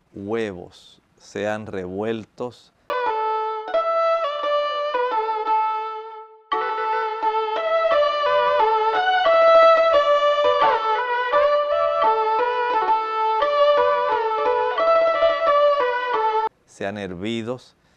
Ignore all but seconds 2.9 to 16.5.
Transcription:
2.90 B4
3.06 A4
3.10 A4
3.68 F#5
3.74 E5
4.24 D5
4.41 D5
4.75 B4
4.94 B4
5.11 A4
5.45 A4
6.52 F#4 A4, high woodblock
6.61 B4
6.69 A4
6.74 A4 B4
6.84 A4
6.93 B4
7.02 A4
7.22 A4
7.56 E5
7.91 D5, high woodblock
8.26 B4
8.59 A4
8.93 F#5
9.24 E5, high woodblock
9.28 E5
9.33 E5
9.42 E5
9.47 E5
9.55 E5
9.62 E5
9.77 E5
9.92 D5
10.44 B4
10.60 A4, high woodblock
10.95 B4
11.31 D5, high woodblock, low woodblock
11.71 E5
12.02 A4, high woodblock
12.07 A4
12.39 B4
12.70 A4 B4
12.74 A4
12.82 F#4
12.87 A4
13.40 D5, high woodblock
13.77 B4
14.09 A4
14.38 D5
14.45 B4
14.71 F#5
14.76 E5, high woodblock
14.87 E5
14.95 E5
15.01 E5
15.07 E5
15.14 D5 E5
15.22 E5
15.29 E5
15.41 E5
15.46 D5
15.79 B4
16.13 A4, high woodblock

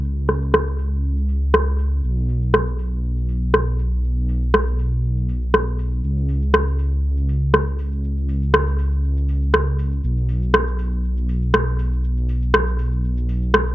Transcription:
Already playing: C#2
0.04 shaker
0.17 shaker
0.29 cross-stick, open hi-hat, shaker
0.42 shaker
0.54 cross-stick, shaker
0.67 shaker
0.79 open hi-hat, shaker
0.92 shaker
1.04 shaker
1.17 shaker
1.29 open hi-hat, shaker
1.42 shaker
1.54 cross-stick, shaker
1.67 shaker
1.79 open hi-hat, shaker
1.92 shaker
2.04 B1, shaker
2.17 shaker
2.29 open hi-hat, shaker
2.42 shaker
2.54 cross-stick, shaker
2.67 shaker
2.79 open hi-hat, shaker
2.92 shaker
3.04 shaker
3.17 shaker
3.29 open hi-hat, shaker
3.42 shaker
3.54 cross-stick, shaker
3.67 shaker
3.79 open hi-hat, shaker
3.92 shaker
4.04 shaker
4.17 shaker
4.29 open hi-hat, shaker
4.42 shaker
4.54 cross-stick, shaker
4.67 shaker
4.79 open hi-hat, shaker
4.92 shaker
5.04 shaker
5.17 shaker
5.29 open hi-hat, shaker
5.42 shaker
5.54 cross-stick, shaker
5.67 shaker
5.79 open hi-hat, shaker
5.92 shaker
6.04 C#2, shaker
6.17 shaker
6.29 open hi-hat, shaker
6.42 shaker
6.54 cross-stick, shaker
6.67 shaker
6.79 open hi-hat, shaker
6.92 shaker
7.04 shaker
7.17 shaker
7.29 open hi-hat, shaker
7.42 shaker
7.54 cross-stick, shaker
7.67 shaker
7.79 open hi-hat, shaker
7.92 shaker
8.04 shaker
8.17 shaker
8.29 open hi-hat, shaker
8.42 shaker
8.54 cross-stick, shaker
8.67 shaker
8.79 open hi-hat, shaker
8.92 shaker
9.04 shaker
9.17 shaker
9.29 open hi-hat, shaker
9.42 shaker
9.54 cross-stick, shaker
9.67 shaker
9.79 open hi-hat, shaker
9.92 shaker
10.04 B1, shaker
10.17 shaker
10.29 open hi-hat, shaker
10.42 shaker
10.54 cross-stick, shaker
10.67 shaker
10.79 open hi-hat, shaker
10.92 shaker
11.04 shaker
11.17 shaker
11.29 open hi-hat, shaker
11.42 shaker
11.54 cross-stick, shaker
11.67 shaker
11.79 open hi-hat, shaker
11.92 shaker
12.04 shaker
12.17 shaker
12.29 open hi-hat, shaker
12.42 shaker
12.54 cross-stick, shaker
12.67 shaker
12.79 open hi-hat, shaker
12.92 shaker
13.04 shaker
13.17 shaker
13.29 open hi-hat, shaker
13.42 shaker
13.54 cross-stick, shaker
13.67 shaker

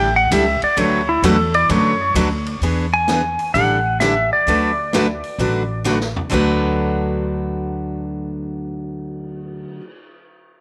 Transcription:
Already playing: A1 G5
0.16 F#5
0.31 C#2 D3 G3 D4 E4 A4 E5, hi-hat pedal, ride
0.62 D5, muted upright bass stroke, ride
0.77 D2 D3 F#3 A3 D4 F#4 B4 C#5, ride
1.09 E4
1.22 E2 D3 F#3 A3 D4 F#4 A4 B4, hi-hat pedal, ride
1.54 D5, ride
1.69 F#2 D3 F#3 A3 D4 F#4 B4 C#5, ride
2.14 D2 D3 F#3 A3 D4 F#4 B4, hi-hat pedal, ride
2.46 ride
2.61 E2 E3 B3 D4 G#4, open hi-hat
2.94 G#5
3.08 E3 B3 D4 G#4, snare, closed hi-hat
3.39 open hi-hat
3.54 A1 D3 G3 D4 E4 A4 F#5, open hi-hat
4.00 D3 G3 D4 E4 A4 E5, snare, closed hi-hat
4.33 D5
4.46 D2 D3 F#3 A3 D4 F#4 B4, open hi-hat
4.93 D3 F#3 A3 D4 F#4 B4, snare, closed hi-hat
5.24 open hi-hat
5.38 A1 D3 F#3 A3 D4 F#4 B4, open hi-hat
5.84 D3 F#3 A3 D4 F#4 B4, snare
6.01 snare
6.16 floor tom
6.30 D2 D3 F#3 A3 D4 F#4, kick, crash
6.34 B4
6.63 cymbal swell

